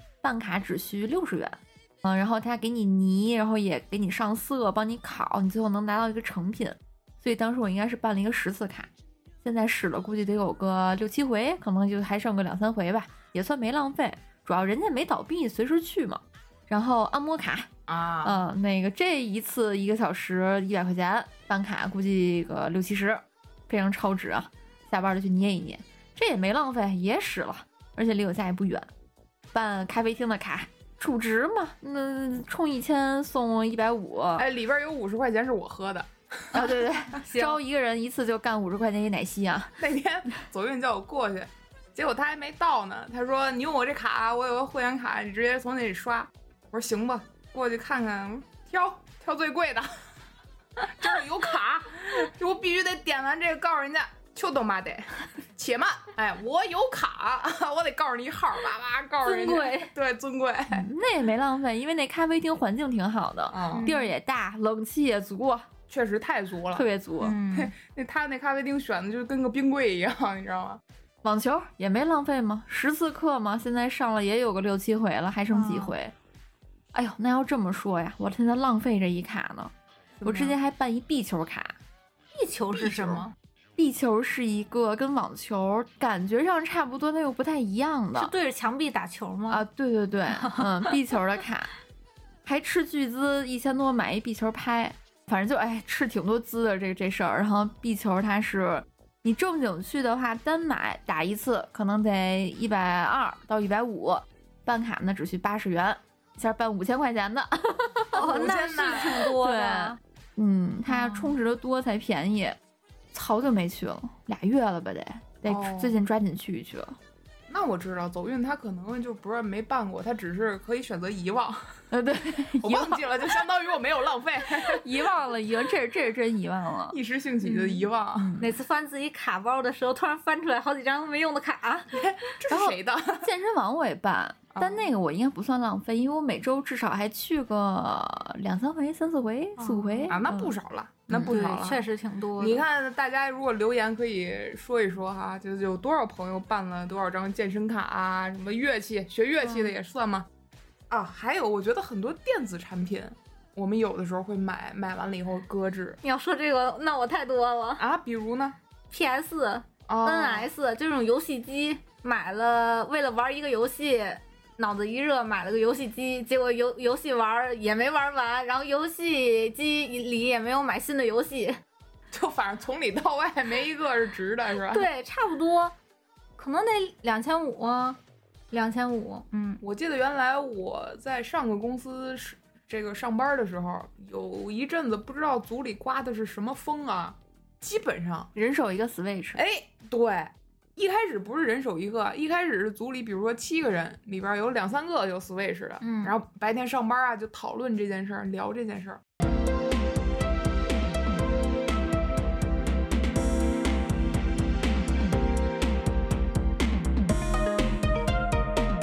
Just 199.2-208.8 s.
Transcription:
Already playing: G4
199.22 C2 E3 A#3 C4 E4, kick, closed hi-hat
199.47 C5, closed hi-hat
199.71 C2, snare, closed hi-hat
199.96 C2, kick, closed hi-hat
200.21 C2 E5, kick, closed hi-hat
200.45 C2, kick, closed hi-hat
200.70 C2, snare, closed hi-hat
200.82 mid tom
200.94 C2 E5, closed hi-hat
201.07 mid tom
201.19 C2 A#3 C4 E4 C5, kick, closed hi-hat
201.43 closed hi-hat
201.68 C2 E5, snare, closed hi-hat
201.93 C2 E5, kick, closed hi-hat
202.17 C2, kick, closed hi-hat
202.42 C2, kick, closed hi-hat
202.66 C2, snare, closed hi-hat
202.91 C2, snare, closed hi-hat
203.04 snare
203.15 C2 E3 A#3 C4 E4 G4, kick, closed hi-hat, crash
203.40 closed hi-hat
203.65 C2, snare, closed hi-hat
203.90 C2, kick, closed hi-hat
204.14 C2, kick, closed hi-hat
204.38 C2, kick, closed hi-hat
204.63 C2, snare, closed hi-hat
204.76 mid tom
204.88 C2, closed hi-hat
205.00 mid tom
205.12 C2 A#3 C4 G4, kick, closed hi-hat
205.37 closed hi-hat
205.62 C2, snare, closed hi-hat
205.86 C2, kick, closed hi-hat
206.11 C2, kick, closed hi-hat
206.35 C2, kick, closed hi-hat
206.60 C2, snare, closed hi-hat
206.72 mid tom
206.85 C2, closed hi-hat
206.97 mid tom
207.09 F1 G#3 D#4 F4, kick, closed hi-hat, crash
207.22 F4
207.34 D#5, closed hi-hat, cowbell
207.46 G#4
207.58 F1 C5, snare, closed hi-hat
207.83 F1 D#5, kick, closed hi-hat
207.96 A#4
208.08 F1 C5 F5, kick, closed hi-hat
208.32 F1 A#4 D#5, kick, closed hi-hat
208.57 F1 A#4 D#5, snare, closed hi-hat
208.69 mid tom

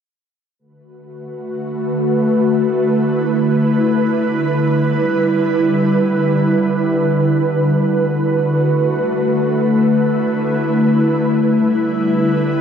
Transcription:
0.59 D3 A3 F#4 B4
2.34 E4
4.09 G3 E4
7.60 A3 F#4
9.35 E4
11.10 D3 G3 E4 B4

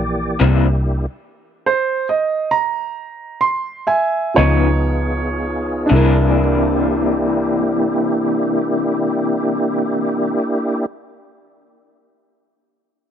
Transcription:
Already playing: A#1 E3 A#3 G4 D5
0.40 C2 C3 E3 A#3 D4 E4 G4
1.66 C5
2.09 D#5
2.51 A#5
3.41 C6
3.87 E5 G#5
4.34 C#2 F3 B3 D#4 F4 G#4 C#5
4.39 C#3 F3 B3
5.86 C3 D4 E4
5.92 C2 E3 A#3 D4 E4 G#4 A#4
5.96 D4
6.44 A#3 D4 E4 G4

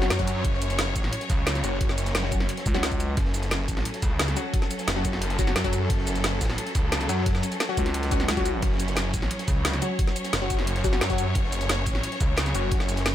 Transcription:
Already playing: F#3 C#4 C#5
0.02 snare, shaker
0.10 F#2, snare, closed hi-hat, ride
0.19 F#3 C#4 F#4, kick, closed hi-hat, shaker
0.27 closed hi-hat, ride, shaker
0.44 F#1, kick, closed hi-hat, ride
0.54 snare
0.62 closed hi-hat, ride, shaker
0.70 snare, closed hi-hat, shaker
0.78 snare, closed hi-hat, ride
0.96 A1, kick, closed hi-hat, ride, shaker
1.03 snare
1.12 closed hi-hat, ride
1.21 snare, closed hi-hat
1.30 C#2, kick, closed hi-hat, ride, shaker
1.47 snare, closed hi-hat, ride
1.55 snare, closed hi-hat, shaker
1.64 F#1 F#3 C#4 F#4, closed hi-hat, ride, shaker
1.81 kick, closed hi-hat, ride
1.89 snare
1.97 closed hi-hat, ride, shaker
2.06 snare, closed hi-hat, shaker
2.15 F#1, snare, closed hi-hat, ride
2.23 F#3 C#4 F#4, snare
2.31 kick, closed hi-hat, ride, shaker
2.40 snare
2.49 closed hi-hat, ride
2.57 snare, closed hi-hat
2.66 C#2, kick, closed hi-hat, ride, shaker
2.74 F#3 C#4 F#4, snare, shaker
2.83 snare, closed hi-hat, ride
2.92 kick, closed hi-hat, shaker
3.00 closed hi-hat, ride, shaker
3.17 F#1 A4, kick, closed hi-hat, ride
3.25 snare
3.34 closed hi-hat, ride, shaker
3.43 snare, closed hi-hat, shaker
3.51 snare, closed hi-hat, ride
3.68 A1, kick, closed hi-hat, ride, shaker
3.77 snare
3.85 closed hi-hat, ride
3.94 snare, closed hi-hat
4.02 C#2, kick, closed hi-hat, ride, shaker
4.19 snare, closed hi-hat, ride
4.28 snare, closed hi-hat, shaker
4.36 F#3 C#4 F#4, closed hi-hat, ride, shaker
4.54 kick, closed hi-hat, ride
4.62 snare
4.70 closed hi-hat, ride, shaker
4.79 snare, closed hi-hat, shaker
4.87 F#1, snare, closed hi-hat, ride
4.96 F#3 C#4 F#4, snare
5.04 kick, closed hi-hat, ride, shaker
5.13 snare
5.21 closed hi-hat, ride
5.30 snare, closed hi-hat
5.39 F#1 F#3 C#4 F#4, kick, closed hi-hat, ride, shaker
5.47 snare, shaker
5.56 F#2, snare, closed hi-hat, ride
5.64 F#3 C#4 F#4, kick, closed hi-hat, shaker
5.72 closed hi-hat, ride, shaker
5.90 F#1, kick, closed hi-hat, ride
5.99 snare
6.07 closed hi-hat, ride, shaker
6.15 snare, closed hi-hat, shaker
6.24 snare, closed hi-hat, ride
6.41 A1, kick, snare, closed hi-hat, ride, shaker
6.45 snare, ride
6.50 snare, ride
6.58 closed hi-hat, ride
6.66 snare, closed hi-hat
6.75 C#2, kick, closed hi-hat, ride, shaker
6.92 snare, closed hi-hat, ride
7.01 snare, closed hi-hat, shaker
7.09 F#2 F#3 C#4 F#4, closed hi-hat, ride, shaker
7.26 kick, closed hi-hat, ride
7.35 snare
7.43 closed hi-hat, ride, shaker
7.51 snare, closed hi-hat, shaker
7.60 snare, closed hi-hat, ride
7.69 F#3 C#4 F#4, snare
7.77 C#2, kick, closed hi-hat, ride, shaker
7.85 snare, closed hi-hat
7.94 closed hi-hat, ride
8.03 snare, closed hi-hat
8.11 F#3 C#4 F#4, kick, closed hi-hat, ride, shaker
8.20 snare, shaker
8.28 C#2, snare, closed hi-hat, ride
8.37 F#3 C#4 F#4, kick, closed hi-hat, shaker
8.45 closed hi-hat, ride, shaker
8.62 F#1 C#5, kick, closed hi-hat, ride
8.72 snare
8.79 closed hi-hat, ride, shaker
8.88 snare, closed hi-hat, shaker
8.96 snare, closed hi-hat, ride
9.14 A1, kick, closed hi-hat, ride, shaker
9.22 snare
9.31 closed hi-hat, ride
9.39 snare, closed hi-hat
9.48 C#2, kick, closed hi-hat, ride, shaker
9.65 snare, closed hi-hat, ride
9.73 snare, closed hi-hat, shaker
9.82 F#3 C#4 F#4, closed hi-hat, ride, shaker
9.99 kick, closed hi-hat, ride
10.07 snare
10.16 closed hi-hat, ride, shaker
10.24 snare, closed hi-hat, shaker
10.33 F#1, snare, closed hi-hat, ride
10.41 F#3 C#4 F#4, snare
10.50 kick, closed hi-hat, ride, shaker
10.59 snare
10.67 closed hi-hat, ride
10.76 snare, closed hi-hat
10.84 F#1 F#3 C#4 F#4, kick, closed hi-hat, ride, shaker
10.93 snare, shaker
11.01 F#2, snare, closed hi-hat, ride
11.10 F#3 C#4 F#4, kick, closed hi-hat, shaker
11.18 closed hi-hat, ride, shaker
11.35 F#1, kick, closed hi-hat, ride
11.44 snare
11.52 closed hi-hat, ride, shaker
11.61 snare, closed hi-hat, shaker
11.69 snare, closed hi-hat, ride
11.86 A1, kick, closed hi-hat, ride, shaker
11.95 snare
12.03 closed hi-hat, ride
12.12 snare, closed hi-hat
12.21 C#2, kick, closed hi-hat, ride, shaker
12.36 snare, closed hi-hat, ride
12.46 snare, closed hi-hat, shaker
12.54 F#1 F#3 C#4 F#4, closed hi-hat, ride, shaker
12.71 kick, closed hi-hat, ride
12.80 snare
12.89 closed hi-hat, ride, shaker
12.97 snare, closed hi-hat, shaker
13.06 F#1, snare, closed hi-hat, ride

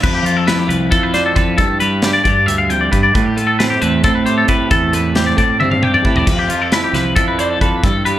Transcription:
0.02 F2 B4, kick, crash
0.14 G4
0.23 F3 F4, closed hi-hat
0.37 A4
0.47 E4 B4, snare, closed hi-hat
0.58 G4
0.68 C2 F3 B4, closed hi-hat
0.91 F2 E4 A4, kick, closed hi-hat
1.03 B4
1.14 C5 D5, snare, closed hi-hat
1.26 A4
1.36 F2 A4 B4, kick, closed hi-hat
1.58 G2 A4, kick, closed hi-hat
1.80 G3 B4, closed hi-hat
2.02 D4 G4, snare, closed hi-hat
2.13 D5
2.24 G2 G3 D5, kick, closed hi-hat
2.46 D2 E5, closed hi-hat
2.58 F5
2.70 F2 G5, closed hi-hat
2.81 D5
2.91 G2 B4, kick, closed hi-hat
3.03 D5
3.14 A2 B4, kick, closed hi-hat
3.26 G4
3.36 A3 F4, closed hi-hat
3.47 A4
3.59 C4 B4, snare, closed hi-hat
3.70 G4
3.82 E2 A3 B4, closed hi-hat
4.04 A2 C4 A4, kick, closed hi-hat
4.15 B4
4.26 G4 C5, closed hi-hat
4.38 A4
4.48 A2 E4 B4, kick, closed hi-hat
4.71 E2 A2 A4, kick, closed hi-hat
4.93 A3 B4, closed hi-hat
5.15 C4 G4, snare, closed hi-hat
5.26 D5
5.37 A2 A3 D5, kick, closed hi-hat
5.60 G2 C4 E5, high tom
5.71 F5, high tom
5.82 G4 G5, mid tom
5.94 D5, mid tom
6.05 A2 E4 B4, kick
6.16 D5, floor tom
6.27 F2 B4, kick, closed hi-hat, crash
6.39 G4
6.49 F3 F4, closed hi-hat
6.62 A4
6.72 E4 B4, snare, closed hi-hat
6.84 G4
6.93 C2 F3 B4, snare, closed hi-hat
7.16 F2 E4 A4, kick, closed hi-hat
7.28 B4
7.39 C5 D5, closed hi-hat
7.50 A4
7.61 F2 A4 B4, kick, closed hi-hat
7.83 G2 A4, kick, closed hi-hat
8.05 G3 B4, closed hi-hat

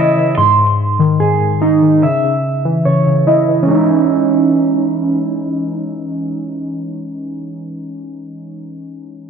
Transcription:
Already playing: C#3 E3 E4 C#5 D#5 E5
0.16 E3
0.38 G#2 C6
0.58 G#2
0.99 D#3
1.20 G#2 G#4
1.41 G#2
1.61 D#4
1.82 D#3
2.03 C#3 E5
2.24 C#3
2.65 E3
2.85 C#3 C#5
3.06 C#3
3.27 E4 D#5
3.48 E3
3.62 E3 C#4
3.66 G#3 D#4
3.70 C#4 E4
3.74 D#4

